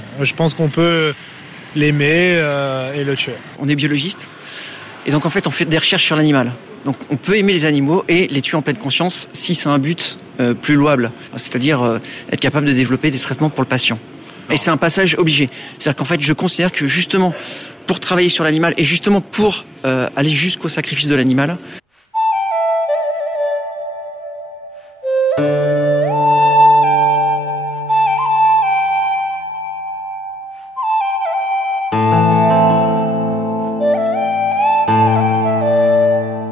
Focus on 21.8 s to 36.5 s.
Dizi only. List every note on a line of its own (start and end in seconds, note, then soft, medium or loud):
22.14 22.34 A5 medium
22.32 22.53 G5 medium
22.51 22.87 E5 medium
22.88 22.96 D5 medium
22.95 23.04 E5 medium
23.03 23.12 D5 soft
23.11 23.22 E5 medium
23.20 23.28 D5 soft
23.27 23.37 E5 soft
23.36 23.60 D5 medium
25.03 25.33 C5 medium
25.32 25.41 E5 soft
25.39 26.13 D5 medium
26.11 26.85 A5 medium
26.83 27.37 G5 medium
27.89 28.08 A5 medium
28.07 28.20 G5 medium
28.18 28.28 C6 medium
28.26 28.64 A5 medium
28.63 29.36 G5 medium
30.77 30.84 C6 medium
30.83 31.02 A5 medium
31.01 31.19 G5 medium
31.20 31.27 G5 medium
31.26 31.35 E5 medium
31.33 31.91 G5 medium
31.92 33.01 A5 medium
33.80 33.96 D5 medium
33.94 34.17 E5 medium
33.94 33.98 G5 soft
34.16 34.54 G5 medium
34.52 34.86 A5 medium
34.87 35.08 A5 medium
35.07 35.17 G5 medium
35.16 35.22 E5 medium
35.20 35.44 G5 medium
35.44 35.63 E5 medium
35.61 36.17 D5 medium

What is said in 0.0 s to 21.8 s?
je pense qu'on peut l'aimer euh, et le tuer. On est biologiste, et donc en fait, on fait des recherches sur l'animal. Donc on peut aimer les animaux et les tuer en pleine conscience si c'est un but euh, plus louable, c'est-à-dire euh, être capable de développer des traitements pour le patient. Et c'est un passage obligé. C'est-à-dire qu'en fait, je considère que justement, pour travailler sur l'animal et justement pour euh, aller jusqu'au sacrifice de l'animal,